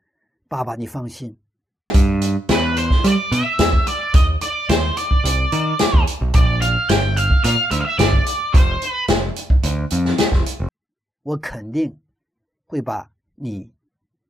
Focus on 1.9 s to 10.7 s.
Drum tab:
HH |x-x-x-x-x-x-x-x-|x-x-x-x-x-x-x-x-|x-x-x-x-x-x-x-x-|x-x-x-x-x-x-x-x-|
SD |----o--o----o---|----o-------o---|----o-------o---|----o------ooo--|
BD |o------o-----o--|o------o-----o--|o------o-----o--|o------o-----o--|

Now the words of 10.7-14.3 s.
我肯定会把你